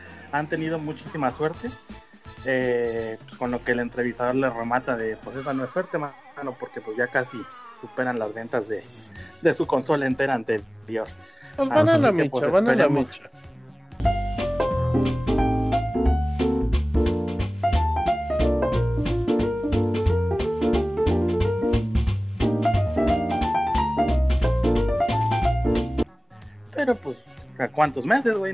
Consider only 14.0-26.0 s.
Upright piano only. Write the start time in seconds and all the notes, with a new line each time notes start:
14.05 F5
14.39 D5
14.60 C5
14.94 G#3 C4 D4 G4
15.27 A3 C4 D#4 G4
15.38 G5
15.73 F5
15.94 A#3 C4 F#4 A4
16.06 F#5
16.39 A#3 C4 F#4 A4
16.94 A#3 D4 F4 A4
17.63 F5
17.75 A5
17.96 G5
18.07 F5
18.30 D#5
18.40 A#3 D4 F4 A4 D5
18.62 C5
18.75 A#4
18.97 D4
19.09 F4
19.27 A#3 D4 F4 A4
19.43 A#4
19.63 D4
19.72 A#3 D4 F4 A4
19.96 A4
20.10 A#4
20.31 G4
20.44 A4
20.61 A#3 D4 F4 A4
20.75 G4
20.97 A4
21.06 A#3 D4 F4 A4
21.11 G4
21.22 F4
21.33 A4
21.45 A#4
21.61 A#3 D4 F4 A#4
22.41 A#3 D4 D#4 G4
22.65 F5
22.77 D#5
22.96 A#3 D4 D#4 G4 E5
23.10 F5
23.31 G5
23.43 A5
23.55 G5
23.67 A5
23.78 A#5
23.96 A#3 D4 D#4 G4 F5
24.10 D#5
24.44 C5
24.63 A#3 D4 F4 A4
24.77 A#4
24.88 D5
25.00 F5
25.12 A5
25.31 G5
25.45 F5
25.65 A#3 D4 F4 A4
25.98 A#3 D4 F4 A4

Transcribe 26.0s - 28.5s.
Pero pues, ¿a cuántos meses, güey?